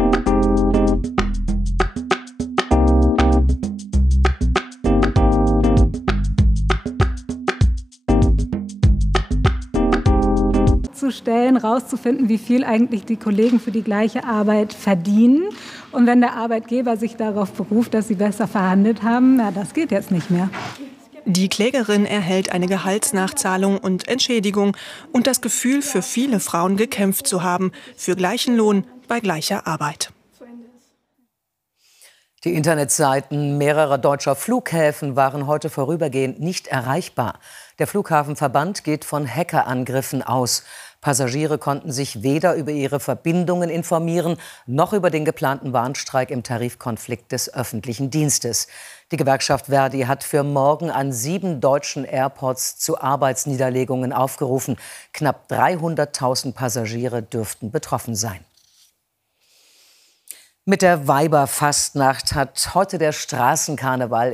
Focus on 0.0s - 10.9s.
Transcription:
Already playing: sub bass D#1, tine electric piano A#3 C4 D#4 G4
0.13 finger snap, cross-stick, shaker
0.26 sub bass F1, tine electric piano G#3 C4 D#4 G4, shaker
0.43 shaker
0.57 shaker
0.74 tine electric piano G#3 C4 D#4 G4, high conga, shaker
0.87 shaker
1.04 high conga, shaker
1.18 sub bass D#1, finger snap, cross-stick, low conga
1.34 shaker
1.48 sub bass F1, low conga, shaker
1.66 shaker
1.79 finger snap, cross-stick, shaker
1.96 high conga, shaker
2.10 finger snap, cross-stick, shaker
2.27 shaker
2.40 high conga, shaker
2.57 finger snap, cross-stick, shaker
2.71 sub bass C2, tine electric piano A#3 C4 D#4 G4, shaker
2.87 shaker
3.02 shaker
3.18 sub bass C2, tine electric piano A#3 C4 D#4 G4, finger snap, cross-stick, high conga, shaker
3.32 shaker
3.49 high conga, shaker
3.63 low conga, shaker
3.79 shaker
3.93 sub bass C2, low conga, shaker
4.11 shaker
4.24 finger snap, cross-stick, shaker
4.41 sub bass A#1, high conga, shaker
4.55 finger snap, cross-stick, shaker
4.72 shaker
4.84 sub bass G1, tine electric piano A#3 C4 D#4 G4, high conga, shaker
5.02 finger snap, cross-stick, shaker
5.16 sub bass G#1, tine electric piano A#3 C4 D#4 G4, kick, shaker
5.32 shaker
5.47 shaker
5.63 tine electric piano A#3 C4 D#4 G4, high conga, shaker
5.77 kick, shaker
5.94 high conga, shaker
6.08 sub bass G1, finger snap, cross-stick, low conga
6.24 shaker
6.38 sub bass G#1, kick, low conga, shaker
6.56 shaker
6.69 finger snap, cross-stick, shaker
6.86 high conga, shaker
7.00 finger snap, kick, cross-stick, shaker
7.17 shaker
7.29 high conga, shaker
7.47 finger snap, cross-stick, shaker
7.61 kick, shaker
7.78 shaker
7.92 shaker
8.08 sub bass G#1, tine electric piano A#3 C4 D#4 G4, high conga, shaker
8.22 kick, shaker
8.39 high conga, shaker
8.53 low conga
8.69 shaker
8.83 sub bass G1, kick, low conga, shaker
9.01 shaker
9.14 finger snap, cross-stick, shaker
9.31 sub bass G1, high conga, shaker
9.45 finger snap, kick, cross-stick, shaker
9.62 shaker
9.74 sub bass D#1, tine electric piano A#3 C4 D#4 G4, high conga, shaker
9.92 finger snap, cross-stick, shaker
10.06 sub bass F1, tine electric piano G#3 C4 D#4 G4, kick, shaker
10.22 shaker
10.37 shaker
10.53 tine electric piano G#3 C4 D#4 G4, high conga, shaker
10.67 kick, shaker
10.84 high conga, shaker

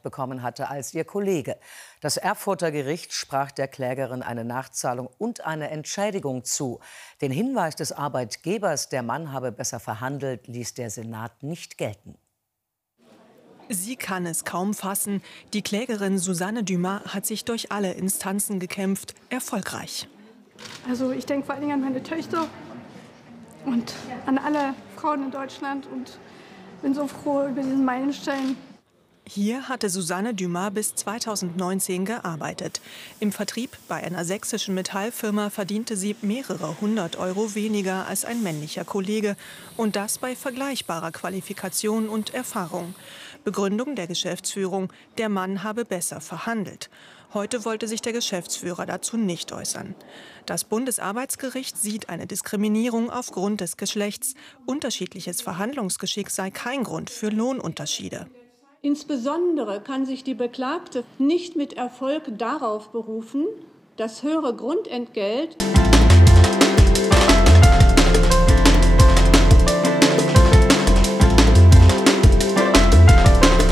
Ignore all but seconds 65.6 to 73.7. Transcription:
Already playing: hollow-body jazz guitar G3 C4 E4 F4 A4, ambient pad G4 A4 C5
65.74 sub bass A1, hollow-body jazz guitar G3 C4 E4 F4 A4, kick, closed hi-hat, ride
65.85 ride
65.93 snare, closed hi-hat, ride
66.01 ride, high bongo
66.10 sub bass F2, snare, open hi-hat, ride
66.25 hollow-body jazz guitar G3 C4 E4 F4 A4, kick, closed hi-hat, ride
66.36 snare, closed hi-hat
66.44 cross-stick, snare, closed hi-hat, ride
66.53 closed hi-hat
66.61 snare, closed hi-hat, ride
66.78 sub bass F1, kick, cross-stick, snare, closed hi-hat, ride, high bongo
66.87 closed hi-hat
66.95 cross-stick, closed hi-hat, ride
67.04 closed hi-hat
67.10 hollow-body jazz guitar G3 C4 E4 F4 A4, grand piano D5, kick, snare, closed hi-hat, ride
67.17 snare, ride
67.21 snare, ride
67.28 sub bass F1, grand piano E5, snare, closed hi-hat, ride
67.38 ride
67.46 sub bass F2, snare, open hi-hat, ride, high bongo
67.55 cross-stick, ride
67.62 sub bass D1, ambient pad D3, hollow-body jazz guitar E3 F3 C4 D4 A4, grand piano F5, kick, closed hi-hat, ride
67.72 snare
67.80 kick, cross-stick, closed hi-hat, ride
67.89 closed hi-hat
67.97 snare, closed hi-hat, ride
68.06 snare
68.14 sub bass D1, cross-stick, closed hi-hat, ride, high bongo
68.23 snare, closed hi-hat
68.30 sub bass D1, grand piano C5, closed hi-hat, ride
68.47 sub bass F1, hollow-body jazz guitar F3 C4 D4 E4 A4, kick, closed hi-hat, ride
68.58 ride
68.66 snare, closed hi-hat, ride
68.74 ride, high bongo
68.82 open hi-hat, ride
68.98 hollow-body jazz guitar F3 C4 D4 E4 A4, grand piano C5, kick, closed hi-hat, ride
69.08 snare
69.17 cross-stick, snare, closed hi-hat, ride
69.25 closed hi-hat
69.34 snare, closed hi-hat, ride
69.51 sub bass D1, kick, closed hi-hat, ride, high bongo
69.59 closed hi-hat
69.67 grand piano D5, cross-stick, closed hi-hat, ride
69.83 hollow-body jazz guitar F3 C4 D4 E4 A4, closed hi-hat, ride
70.02 snare, closed hi-hat, ride
70.11 snare
70.18 open hi-hat, ride, high bongo
70.28 snare
70.34 hollow-body jazz guitar G3 C4 E4 F4 A4, ambient pad G4 A4, grand piano C5, kick, closed hi-hat, ride
70.45 snare
70.52 grand piano A4, kick, cross-stick, closed hi-hat, ride
70.62 closed hi-hat
70.70 snare, closed hi-hat, ride
70.79 snare
70.87 sub bass F1, cross-stick, closed hi-hat, ride, high bongo
70.96 snare, closed hi-hat
71.04 closed hi-hat, ride
71.20 sub bass A1, hollow-body jazz guitar G3 C4 E4 F4 A4, kick, closed hi-hat, ride
71.30 ride
71.38 snare, closed hi-hat, ride
71.47 ride, high bongo
71.55 sub bass F2, open hi-hat, ride
71.71 hollow-body jazz guitar G3 C4 E4 F4 A4, kick, closed hi-hat, ride
71.81 snare
71.89 cross-stick, snare, closed hi-hat, ride
71.98 closed hi-hat
72.06 snare, closed hi-hat, ride
72.23 sub bass F1, kick, closed hi-hat, ride, high bongo
72.32 closed hi-hat
72.41 cross-stick, closed hi-hat, ride
72.49 closed hi-hat
72.56 hollow-body jazz guitar G3 C4 E4 F4 A4, grand piano D5, closed hi-hat, ride
72.60 grand piano C5
72.65 grand piano D5
72.74 sub bass F1, grand piano E5, snare, closed hi-hat, ride
72.84 ride
72.92 sub bass F2, open hi-hat, ride, high bongo
73.07 sub bass D1, ambient pad D3 C5 D5, hollow-body jazz guitar F3 C4 D4 E4 A4, grand piano F5, kick, closed hi-hat, ride
73.18 snare
73.24 grand piano D5, kick, cross-stick, closed hi-hat, ride
73.35 closed hi-hat
73.41 grand piano C5, snare, closed hi-hat, ride
73.52 snare
73.59 sub bass D1, cross-stick, closed hi-hat, ride, high bongo

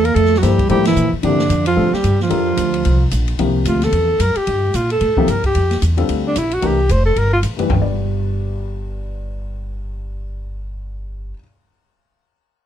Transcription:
Already playing: upright bass E2
0.04 bass clarinet A#3, alto saxophone A#4, ride
0.15 upright bass F2, bass clarinet A3, alto saxophone A4, ride
0.25 snare
0.34 bass clarinet F#3, alto saxophone F#4, snare
0.42 upright bass G2, grand piano F3 A#3 E4 A4 C5, bass clarinet G3, alto saxophone G4, snare, hi-hat pedal, ride
0.59 kick, ride
0.69 upright bass A2, grand piano F3 A#3 E4 A4 C5, bass clarinet G3, alto saxophone G4, ride
0.85 bass clarinet E3, alto saxophone E4, snare, ride
0.96 upright bass A#2, hi-hat pedal
1.12 muted upright bass stroke
1.23 upright bass G2, grand piano C3 F3 A#3 E4 G4, bass clarinet D3, alto saxophone D4, ride
1.39 snare
1.49 upright bass F2, hi-hat pedal, ride
1.66 bass clarinet F3, alto saxophone F4, ride
1.76 upright bass A2, grand piano D3 G3 C4 F4 A4
1.93 bass clarinet G3, alto saxophone G4, muted upright bass stroke, snare
2.04 upright bass G2, hi-hat pedal, ride
2.20 bass clarinet F3, alto saxophone F4, snare
2.29 upright bass F2, grand piano F3 D4 G4 A4 A#4, ride
2.57 upright bass D2, hi-hat pedal, ride
2.74 ride
2.85 upright bass C2, ride
3.11 upright bass A#1, hi-hat pedal, ride
3.28 ride
3.39 upright bass C2, grand piano C3 F3 A#3 E4 G4, ride
3.65 upright bass D2, alto saxophone F4, hi-hat pedal, ride
3.82 alto saxophone A4, snare, ride
3.92 upright bass E2, ride
4.19 upright bass F#2, alto saxophone A#4, hi-hat pedal, ride
4.36 alto saxophone G4, muted upright bass stroke, ride
4.47 upright bass G2, ride
4.74 upright bass A#2, alto saxophone F4, hi-hat pedal, ride
4.90 alto saxophone A4, ride
5.01 upright bass A2, ride
5.17 grand piano C3 F3 A#3 E4 G4, muted upright bass stroke, kick
5.28 upright bass G2, alto saxophone A#4, hi-hat pedal, ride
5.44 alto saxophone G4, kick, ride
5.55 upright bass F2, ride
5.71 snare, ride
5.82 upright bass E2, hi-hat pedal, ride
5.97 grand piano D3 G3 C4 F4 A4, ride
6.09 upright bass D2, ride
6.27 alto saxophone D4
6.36 upright bass A#1, alto saxophone E4, hi-hat pedal, ride
6.51 alto saxophone F#4, ride
6.61 upright bass C2, grand piano E3 A3 D4 G4 A#4, ride
6.66 alto saxophone G4
6.89 upright bass F1, alto saxophone C5, hi-hat pedal, ride
7.06 alto saxophone A4
7.16 upright bass G1, alto saxophone A#4, ride
7.33 alto saxophone F4
7.43 upright bass A1, hi-hat pedal, ride
7.57 grand piano G2 E3 A3 D4 G4 B4, muted upright bass stroke, ride
7.63 grand piano G3
7.69 upright bass G1, grand piano D4, kick, floor tom
7.75 grand piano B4
7.82 grand piano D5

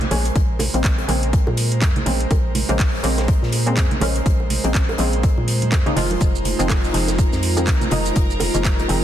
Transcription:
Already playing: analog synth pad G#3 A#4 C5
0.01 closed hi-hat, low conga
0.11 fm bass A#1, synth stab C#3 G#3 A#3 C#4, closed hi-hat, open hi-hat, high bongo, low conga
0.25 closed hi-hat
0.36 fm bass A#1, kick, closed hi-hat
0.59 closed hi-hat, open hi-hat, high bongo, low conga
0.74 fm bass A#1, synth stab C#3 G#3 A#3 C4, closed hi-hat
0.84 kick, snare, clap, closed hi-hat
0.98 closed hi-hat, high bongo
1.08 fm bass A#1, synth stab C#3 G#3 A#3 C4, closed hi-hat, open hi-hat
1.23 closed hi-hat
1.33 kick, closed hi-hat
1.47 fm bass A#2, high bongo, high conga
1.57 closed hi-hat, open hi-hat
1.72 closed hi-hat
1.82 fm bass F2, kick, snare, clap, closed hi-hat, high bongo
1.96 closed hi-hat, low conga
2.06 fm bass A#1, synth stab C#3 G#3 A#3 C4, closed hi-hat, open hi-hat, low conga
2.20 closed hi-hat
2.31 fm bass A#1, kick, closed hi-hat, high bongo
2.55 closed hi-hat, open hi-hat, low conga
2.69 fm bass A#1, synth stab C#3 G#3 A#3 C4, closed hi-hat, high bongo
2.79 kick, snare, clap, closed hi-hat, open hi-hat
2.93 snare
3.03 fm bass A#1, synth stab C#3 G#3 A#3 C4, snare, closed hi-hat, open hi-hat
3.18 snare, closed hi-hat, high bongo
3.28 kick, closed hi-hat
3.42 fm bass A#2, snare
3.52 closed hi-hat, open hi-hat, high bongo
3.66 synth stab C#3 G#3 A#3 C4, closed hi-hat
3.77 fm bass F2, kick, snare, clap, closed hi-hat
3.91 closed hi-hat, low conga
4.00 fm bass A#1, synth stab C#3 G#3 A#3 C#4, closed hi-hat, open hi-hat, high bongo, low conga
4.16 closed hi-hat
4.26 fm bass A#1, kick, closed hi-hat
4.40 high bongo
4.50 closed hi-hat, open hi-hat, low conga
4.64 fm bass A#1, synth stab C#3 G#3 A#3 C4, closed hi-hat
4.75 kick, snare, clap, closed hi-hat
4.89 closed hi-hat, high bongo
4.98 fm bass A#1, synth stab C#3 G#3 A#3 C4, closed hi-hat, open hi-hat
5.13 closed hi-hat
5.23 kick, closed hi-hat, high bongo
5.38 fm bass A#2, high conga
5.48 closed hi-hat, open hi-hat
5.62 closed hi-hat, high conga
5.72 fm bass F2, kick, snare, clap, closed hi-hat, high bongo
5.86 synth stab C#3 G#3 A#3 D#4, closed hi-hat, low conga
5.96 fm bass F1, synth stab D#3 F3 G#3 F4, analog synth pad D#4 F4, snare, open hi-hat, low conga
6.10 closed hi-hat, high bongo, high conga
6.21 fm bass F1, violin section A#4 A#5, kick, closed hi-hat, high bongo, shaker
6.35 shaker
6.45 closed hi-hat, open hi-hat, low conga
6.59 fm bass F1, synth stab D#3 F3 G#3 C4, closed hi-hat, shaker
6.70 kick, snare, clap, closed hi-hat, high bongo, shaker
6.84 snare, shaker
6.93 fm bass F1, synth stab D#3 F3 G#3 C4, snare, closed hi-hat, open hi-hat
7.08 snare, closed hi-hat, high bongo, shaker
7.18 kick, closed hi-hat, shaker
7.32 fm bass F2, snare, shaker
7.43 closed hi-hat, open hi-hat
7.57 synth stab D#3 F3 G#3 C4, closed hi-hat, high bongo, shaker
7.67 fm bass C2, kick, snare, clap, closed hi-hat, shaker
7.81 closed hi-hat, low conga, shaker
7.91 fm bass F1, synth stab D#3 F3 G#3 D#4, closed hi-hat, open hi-hat, high bongo, low conga
8.05 closed hi-hat, shaker
8.16 fm bass F1, kick, closed hi-hat, shaker
8.30 shaker
8.40 closed hi-hat, open hi-hat, high bongo, low conga
8.54 fm bass F1, synth stab D#3 F3 G#3 A#3, closed hi-hat, shaker
8.65 kick, snare, clap, closed hi-hat, shaker
8.79 closed hi-hat, high bongo, shaker
8.88 fm bass F1, synth stab D#3 F3 G#3 C4, closed hi-hat, open hi-hat

